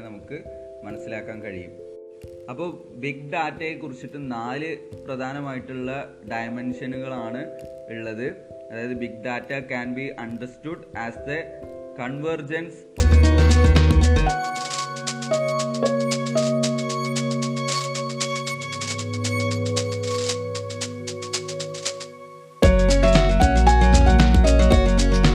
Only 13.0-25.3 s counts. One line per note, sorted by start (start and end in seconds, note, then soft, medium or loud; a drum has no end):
13.00 14.16 D#2 loud
13.00 14.26 D#3 medium
13.00 13.10 B3 medium
13.00 14.24 B3 medium
13.00 14.26 F#4 medium
13.00 14.26 B4 medium
13.00 14.27 C#5 medium
13.00 14.27 C#6 medium
13.11 13.22 D#3 medium
13.11 mid tom medium
13.11 shaker soft
13.23 13.37 D#4 medium
13.23 shaker soft
13.38 13.49 D#3 medium
13.38 snare soft
13.38 shaker soft
13.46 13.63 B3 medium
13.46 snare soft
13.51 shaker medium
13.55 snare soft
13.64 13.74 D#3 medium
13.64 kick medium
13.64 shaker soft
13.75 14.00 D#3 medium
13.75 snare loud
13.75 shaker soft
13.91 kick loud
13.91 shaker soft
14.01 14.15 B3 medium
14.01 shaker medium
14.16 14.26 F#1 medium
14.16 14.27 D#3 loud
14.16 shaker soft
14.26 18.42 C#3 medium
14.26 18.42 A#3 medium
14.26 18.42 F#4 medium
14.26 18.42 A#4 medium
14.26 22.11 C#5 medium
14.26 15.28 F#5 medium
14.26 22.11 C#6 medium
14.26 shaker soft
14.44 shaker soft
14.55 shaker soft
14.60 shaker soft
14.64 shaker soft
14.70 shaker soft
14.73 shaker medium
14.78 shaker medium
14.82 shaker soft
14.96 shaker soft
15.07 shaker medium
15.22 shaker soft
15.31 15.86 D#5 medium
15.31 shaker soft
15.48 shaker soft
15.59 shaker medium
15.74 shaker soft
15.83 16.32 C#5 medium
15.83 shaker soft
16.00 shaker soft
16.11 shaker medium
16.26 shaker soft
16.35 18.15 D#5 medium
16.35 shaker soft
16.42 shaker soft
16.45 shaker soft
16.46 shaker soft
16.63 shaker medium
16.78 shaker soft
16.90 shaker soft
17.04 shaker soft
17.16 shaker medium
17.31 shaker soft
17.42 shaker soft
17.56 shaker soft
17.68 shaker medium
17.71 shaker medium
17.74 shaker soft
17.77 shaker soft
17.80 shaker soft
17.83 shaker soft
17.95 shaker soft
18.09 shaker soft
18.21 shaker medium
18.35 shaker soft
18.45 20.52 G#2 medium
18.45 20.52 E3 medium
18.45 22.07 B3 medium
18.45 20.52 G#4 medium
18.45 22.07 B4 medium
18.45 shaker soft
18.61 shaker soft
18.72 shaker soft
18.81 shaker soft
18.87 shaker soft
18.90 shaker medium
18.99 shaker soft
19.13 shaker soft
19.24 shaker medium
19.39 shaker soft
19.51 shaker soft
19.65 shaker soft
19.77 shaker medium
19.92 shaker soft
20.03 shaker soft
20.07 shaker soft
20.10 shaker soft
20.14 shaker soft
20.18 shaker soft
20.20 shaker soft
20.23 shaker soft
20.26 shaker soft
20.29 shaker medium
20.54 22.09 D#3 medium
20.54 22.09 F#4 medium
20.54 shaker soft
20.70 shaker soft
20.81 shaker medium
21.07 shaker soft
21.22 shaker soft
21.34 shaker medium
21.48 shaker soft
21.60 shaker soft
21.74 shaker soft
21.77 shaker soft
21.82 shaker soft
21.86 shaker medium
22.00 shaker soft
22.62 23.38 F#1 medium
22.62 25.34 C#3 medium
22.62 22.88 F#3 medium
22.62 25.34 A#3 medium
22.62 25.34 F#4 medium
22.62 25.34 A#4 medium
22.62 23.05 C#5 loud
22.62 kick loud
22.62 shaker soft
22.79 shaker soft
22.88 23.02 C#4 medium
22.88 shaker medium
23.03 23.14 F#3 medium
23.03 23.38 E5 loud
23.03 shaker soft
23.07 shaker soft
23.12 23.28 F#4 medium
23.12 snare medium
23.12 shaker soft
23.16 shaker soft
23.29 23.40 F#3 medium
23.29 shaker soft
23.40 24.69 A#1 loud
23.40 23.54 C#4 medium
23.40 23.67 F#5 medium
23.40 kick medium
23.40 shaker medium
23.55 23.66 F#3 medium
23.55 shaker soft
23.66 23.80 F#4 medium
23.66 24.05 G#5 loud
23.66 shaker soft
23.81 23.92 F#3 medium
23.81 shaker soft
23.92 24.06 C#4 medium
23.92 mid tom medium
23.92 shaker medium
23.98 mid tom soft
24.01 mid tom soft
24.05 24.17 F#3 medium
24.05 24.46 F#5 loud
24.05 mid tom soft
24.08 mid tom soft
24.08 shaker soft
24.11 mid tom soft
24.14 mid tom soft
24.17 24.44 F#3 medium
24.17 snare medium
24.17 mid tom soft
24.17 shaker soft
24.35 kick loud
24.35 shaker soft
24.44 24.58 C#4 medium
24.44 24.72 D#5 medium
24.44 shaker medium
24.59 24.71 F#3 loud
24.59 shaker soft
24.70 25.34 F#1 loud
24.70 24.84 F#4 loud
24.70 25.34 C#5 medium
24.70 kick loud
24.70 shaker soft
24.86 24.96 F#3 medium
24.86 shaker soft
24.97 25.11 C#4 medium
24.97 shaker medium
25.12 25.22 F#3 medium
25.12 shaker soft
25.23 25.34 F#4 medium
25.23 snare loud
25.23 shaker soft